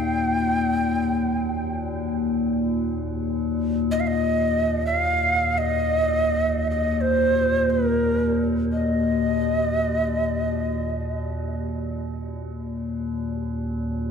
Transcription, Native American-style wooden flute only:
Already playing: G5
3.91 D#5
4.00 F5
4.07 D#5
4.86 F5
5.58 D#5
6.71 D#5
7.01 C5
7.70 A#4
8.72 D#5

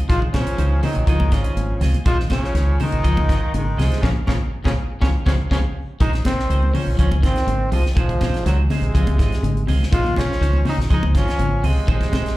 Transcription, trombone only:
0.09 F4
0.34 C#4
0.84 D#4
1.09 D#4
1.34 C#4
2.07 F4
2.32 C#4
2.82 D#4
3.56 D#4
3.81 G#3
4.03 C#4
4.27 C#4
4.66 C#4
5.01 C#4
5.26 C#4
5.51 C#4
6.01 D#4
6.26 C4
6.75 C#4
7.00 C#4
7.24 C4
7.73 F3
7.98 F3
8.47 F#3
8.71 G#3
9.92 F4
10.18 C#4
10.69 D#4
10.94 D#4
11.17 C#4
11.67 G#3
11.91 G#3

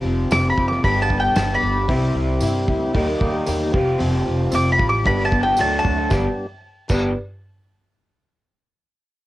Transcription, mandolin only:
0.32 D6
0.50 B5
0.68 D6
0.84 B5
1.02 A5
1.20 G5
1.36 A5
1.54 D5 B5
4.55 D6
4.72 B5
4.89 D6
5.07 B5
5.25 A5
5.43 G5
5.60 A5
5.79 A5

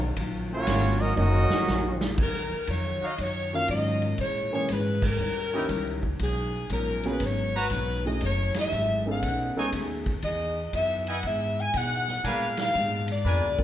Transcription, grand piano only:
3.53 D#3 F#3 A#3 C#4 F4
4.53 E3 G#3 A#3 C#4 G#4
5.53 E3 A#3 C#4 D#4 G4
7.05 F#3 A#3 B3 C#4 G#4
8.06 F#3 A3 C#4 E4 G#4
9.06 B3 C#4 D#4 G#4 A4
9.57 G#3 B3 C#4 D#4 A4
13.59 G#3 B3 D4 F4 A#4

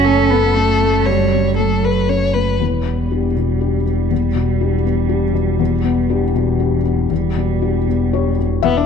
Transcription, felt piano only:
Already playing: F#2 C#3
0.06 A3
0.31 A4
0.56 C#4
0.81 A3
1.07 F#2
1.33 C#3
1.59 A3
1.83 A4
2.09 C#4
2.35 A3
2.60 E2
2.85 B3
3.11 D4 G4
3.36 B2
3.61 D4 G4
3.86 B3
4.11 E2
4.35 B2
4.61 D4 G4
4.85 B3
5.09 D4 G4
5.34 B2
5.59 E2
5.84 B3
6.10 D4 G4
6.35 B2
6.59 D4 G4
6.85 B3
7.10 E2
7.36 B2
7.62 D4 G4
7.88 B3
8.13 D4 G4 C#5
8.38 B2
8.62 E2 E5

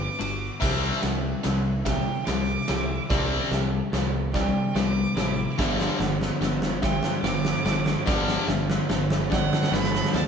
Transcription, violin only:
Already playing: D6
1.85 G5
2.26 D6
4.32 G5
4.75 D6
6.80 G5
7.23 D6
9.31 F#5
9.73 B5
10.15 A5

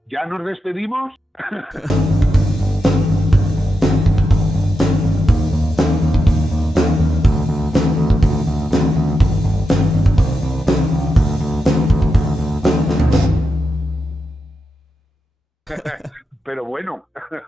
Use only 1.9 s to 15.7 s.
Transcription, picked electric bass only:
Already playing: G1
2.10 G1
2.34 G1
2.59 G1
2.84 G1
3.09 G1
3.33 G1
3.57 G1
3.81 G1
4.06 G1
4.31 G1
4.54 G1
4.79 G1
5.04 G1
5.28 D#2
5.53 D#2
5.77 D#2
6.02 D#2
6.26 D#2
6.51 D#2
6.75 D#2
6.99 D#2
7.24 D2
7.49 D2
7.73 D2
7.97 D2
8.23 D2
8.47 D2
8.71 D2
8.96 D2
9.21 G1
9.44 G1
9.70 G1
9.93 G1
10.17 C2
10.42 C2
10.67 C2
10.92 C#2
11.16 D2
11.40 D2
11.65 D2
11.90 D2
12.14 D2
12.39 D2
12.63 D2
12.87 D2
13.13 G1

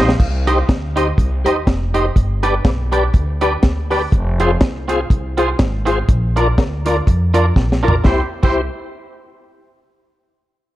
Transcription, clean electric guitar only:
0.47 D#4 G4 C5 D#5
0.96 D#4 G4 C5 D#5
1.46 D#4 G4 C5 D#5
1.94 D#4 G4 C5 D#5
2.43 D4 G4 B4 D5
2.92 D4 G4 B4 D5
3.41 D4 G4 B4 D5
3.91 D4 G4 B4 D5
4.40 C4 F4 G#4 C5
4.88 C4 F4 G#4 C5
5.37 C4 F4 G#4 C5
5.86 C4 F4 G#4 C5
6.36 D4 F4 A#4 D5
6.86 D4 F4 A#4 D5
7.06 muted clean electric guitar stroke
7.34 D4 F4 A#4 D5
7.83 D4 F4 A#4 D5
8.04 C4 E4 G4 C5
8.43 C4 E4 G4 C5

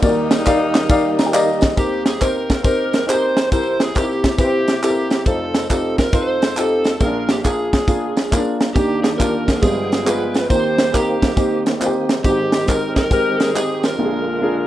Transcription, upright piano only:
0.02 D#2 D#3 A#3 D#4 F#4 A#4 D5
0.08 G4
0.46 D#4 G4 A#4 D5 F5
0.89 D#4 G4 A#4 D5 F5
1.18 A#5
1.26 G5
1.33 D#4 G4 A#4 D5 D#5 F5
1.62 D#5
1.76 D#2 D#3 C4 D#4 G4 A#4
2.20 C4 D#4 G4 C5
2.63 C4 D#4 G4 C5
3.06 C4 D#4 G4 G#4
3.13 A#4
3.51 C2 C3 C4 E4 G4 A#4
3.95 C4 D#4 G4 A#4
4.01 E4
4.38 C4 E4 G4 B4
4.45 C5
4.82 C4 E4 G4 A4
4.89 A#4
5.26 F1 F2 C4 D#4 F4 A4
5.70 C4 D#4 F4 G4
6.13 C4 D#4 F4 C5
6.57 C4 D#4 F4 G4
7.00 A#1 A#2 A#3 C#4 F4 G#4
7.06 D4
7.44 A#3 D4 F4 G#4
7.87 A#3 D4 F4 G#4
8.31 A#3 C#4 F4 A#4
8.37 D4
8.75 D#2 D#3 A#3 D4 G4
9.19 A#3 D4 F4 G4
9.62 G1 G2 G3 G#3 B3 F4
10.05 G#3 B3 F4 G#4
10.49 D#2 D#3 A#3 C4 D#4 F4
10.55 G4
10.93 A#3 C4 D#4 A#4
11.36 A#3 C4 D#4 G4
11.80 A#3 C4 D#4 F4
11.86 G4
12.23 G#1 G#2 G#3 C4 D#4 F#4
12.30 G4
12.66 G#3 C4 D#4 A#4
13.10 G#3 C4 D#4 G4
13.54 G#3 C4 D#4 G4
13.98 A#1 A#2 A#3 D4 F4 G4
14.05 G#4
14.42 A#3 D4 F4 G#4

